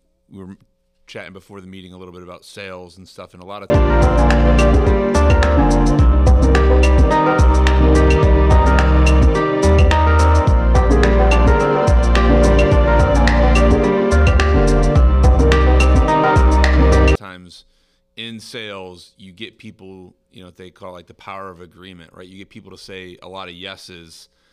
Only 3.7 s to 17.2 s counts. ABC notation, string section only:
X:1
M:4/4
L:1/8
Q:"Swing 16ths" 1/4=107
K:Cm
V:1 name="String section"
[B,Fcd]8 | [C,G,Ed]8- | [C,G,Ed]8 | [B,Fcd]8- |
[B,Fcd]8 | [C,G,Ed]8 |]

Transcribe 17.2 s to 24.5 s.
times in sales you get people you know they call like the power of agreement, right? You get people to say a lot of yeses